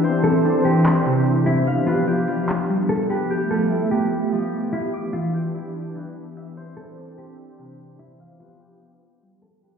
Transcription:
Already playing: analog synth pad D4, harp E4 G4 E5
0.04 analog synth pad E3 C4 C5, harp C5, closed hi-hat
0.24 harp E4, clean electric guitar A4, closed hi-hat
0.44 harp D4, closed hi-hat
0.65 harp C4, clean electric guitar G4, closed hi-hat
0.86 clap, closed hi-hat
1.05 harp C3, closed hi-hat
1.26 closed hi-hat
1.46 clean electric guitar E4, harp E4, closed hi-hat
1.67 analog synth pad F3 B3 D4 G4, harp F5, closed hi-hat
1.87 clean electric guitar F4, harp B4, closed hi-hat
2.07 harp G4, closed hi-hat
2.28 harp F4, closed hi-hat
2.49 clap, closed hi-hat
2.69 harp G3, closed hi-hat
2.76 closed hi-hat
2.83 closed hi-hat
2.89 clean electric guitar A4, closed hi-hat
2.96 closed hi-hat
3.03 closed hi-hat
3.10 clean electric guitar G4, harp B4, closed hi-hat
3.17 closed hi-hat
3.23 closed hi-hat
3.30 analog synth pad F3 A3 G4 E5, harp G4
3.50 harp F4, clean electric guitar A4
3.71 harp E4
3.91 harp B3, clean electric guitar G4
4.32 harp F3
4.73 clean electric guitar E4, harp F4
4.93 analog synth pad E3 D4, harp D6
5.13 clean electric guitar F4, harp E5
5.34 harp G4
5.54 harp E4
5.96 harp E3
6.37 harp E5
6.57 analog synth pad C4 D4 C5, harp C5
6.77 harp E4, clean electric guitar A4
6.97 harp D4
7.18 harp C4, clean electric guitar G4
7.58 harp C3
7.99 harp E4, clean electric guitar E4
8.20 analog synth pad F3 B3 G4, harp F5
8.40 clean electric guitar F4, harp B4
8.60 harp G4
8.81 harp F4
9.22 harp G3
9.42 clean electric guitar A4
9.63 clean electric guitar G4, harp B4

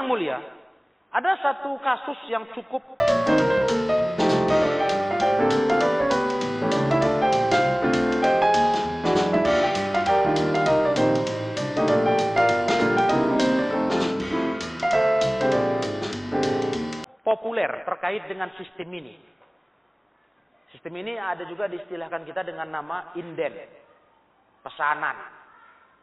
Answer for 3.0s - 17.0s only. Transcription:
3.07 upright bass A#1, grand piano C#5, kick, hi-hat pedal, ride
3.26 grand piano D#3 A#3 C4 D#4 C5, muted upright bass stroke, ride
3.38 upright bass C2, grand piano A#4, kick, ride
3.50 grand piano C5
3.57 grand piano A#4, kick
3.68 upright bass D#2, grand piano A4, kick, hi-hat pedal, ride
3.89 grand piano D#5
3.98 upright bass F2
4.18 grand piano F3 A3 D#4 G4, snare
4.28 upright bass C2, snare, hi-hat pedal
4.48 grand piano D#4 D#5, kick, crash
4.59 upright bass F2, grand piano D4 F4 A4 D5, kick
4.80 grand piano G4 D5 G5
4.89 upright bass G2, kick, hi-hat pedal, ride
5.11 grand piano F4 F5
5.19 upright bass A2, grand piano G4 C5 D5 G5, kick, ride
5.39 grand piano D3 A#3 C4 A4
5.50 upright bass D2, kick, hi-hat pedal, ride
5.69 grand piano F4 F5, ride
5.80 upright bass E2, grand piano D4 G4 B4 D5, kick, ride
6.00 grand piano C#4 C#5, kick
6.10 upright bass D2, grand piano B3 G4 B4, kick, hi-hat pedal, ride
6.30 ride
6.41 upright bass A1, kick, ride
6.61 grand piano E3 A3 C#4 G4
6.71 upright bass C#2, grand piano D4 D5, kick, hi-hat pedal, ride
6.91 grand piano E4 E5, ride
7.01 upright bass D2, grand piano D4 F4 A4 D5, kick, ride
7.22 grand piano G4 C5 G5
7.32 upright bass A#1, kick, hi-hat pedal, ride
7.43 upright bass A1
7.51 upright bass F1, grand piano F4 C5 F5, snare, ride
7.62 upright bass C2
7.82 grand piano D3 A3 C4 F4
7.93 upright bass D2, kick, hi-hat pedal, ride
8.12 ride
8.22 upright bass F2, grand piano G4 C5 D#5 G5, kick, ride
8.42 grand piano G#4 D#5 G#5
8.53 upright bass D#2, kick, hi-hat pedal, ride
8.73 snare, ride
8.83 upright bass E2
9.03 grand piano E3 G#3 D4 F#4, snare
9.13 upright bass F#2, grand piano F#5, snare, hi-hat pedal
9.18 grand piano F#4
9.33 grand piano E4 E5, mid tom
9.44 upright bass D#2, grand piano D4 F4 G4 D5, kick, crash
9.63 grand piano G4 D5 G5, muted upright bass stroke
9.74 upright bass G2, kick, hi-hat pedal, ride
9.94 grand piano F4 F5, ride
10.05 upright bass F2, grand piano G4 A#4 D5 G5, kick, ride
10.24 grand piano D#3 G3 D4 F4, muted upright bass stroke, kick
10.36 upright bass D#2, hi-hat pedal, ride
10.54 grand piano F4 F5, ride
10.66 upright bass C2, grand piano D#4 G4 A#4 D#5, kick, ride
10.85 grand piano D4 D5
10.96 upright bass A#1, grand piano D#3 A#3 C4 D#4 G4 C5, kick, hi-hat pedal, ride
11.15 ride
11.26 upright bass A1, kick, ride
11.57 upright bass C2, grand piano D4 D5, kick, hi-hat pedal, ride
11.76 grand piano D3 A3 A#3 D#4 G4 D#5, ride
11.88 upright bass A#1, grand piano D4 F4 A4 D5, kick, ride
12.06 grand piano G4 D5 G5
12.18 upright bass A1, kick, hi-hat pedal, ride
12.36 grand piano F4 A#4 D5 F5, ride
12.49 upright bass G1, kick, ride
12.68 grand piano F4 A#4 F5, snare, ride
12.79 upright bass A#1, grand piano D3 G3 A#3 F4, hi-hat pedal
12.97 grand piano G4 G5, ride
13.09 upright bass C2, grand piano C#3 G#3 B3 D#4 E4 G4 A#4 D#5, kick, ride
13.30 grand piano C3 G3 A#3 D#4
13.39 upright bass D#2, grand piano C4 C5, kick, hi-hat pedal, ride
13.59 grand piano D4 D5
13.69 upright bass F2, grand piano C4 D#4 A4
13.74 grand piano A3
13.90 grand piano C3 F3 A3 F4, snare
14.00 upright bass G2, snare, hi-hat pedal
14.20 kick, crash
14.30 upright bass F2, grand piano C3 F3 A3 E4, kick
14.60 upright bass E2, kick, hi-hat pedal, ride
14.79 grand piano F5, ride
14.91 upright bass D2, grand piano A4 C5 E5, kick, ride
15.21 upright bass C2, kick, hi-hat pedal, ride
15.40 grand piano D3 G#3 C4 G4 C5, ride
15.51 upright bass A#1, grand piano F4 G#4 D5, kick, ride
15.82 upright bass G#1, kick, hi-hat pedal, ride
16.01 snare
16.12 upright bass G1, kick, ride
16.32 grand piano D3 G#3 C4 G4
16.42 upright bass A#1, kick, hi-hat pedal, ride
16.62 ride
16.72 upright bass D#2, kick, ride
16.92 ride

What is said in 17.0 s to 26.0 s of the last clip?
populer terkait dengan sistem ini. Sistem ini ada juga diistilahkan kita dengan nama inden. Pesanan.